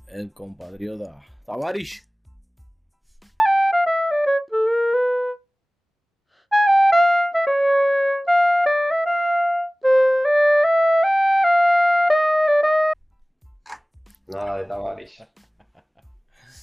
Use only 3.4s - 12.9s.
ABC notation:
X:1
M:4/4
L:1/8
Q:"Swing" 1/4=151
K:F
V:1 name="Clarinet"
g f e d _d A B =B- | =B z6 _a | g f2 e _d4 | f2 d e f3 z |
c2 d2 e2 g2 | f3 _e2 d e2 |]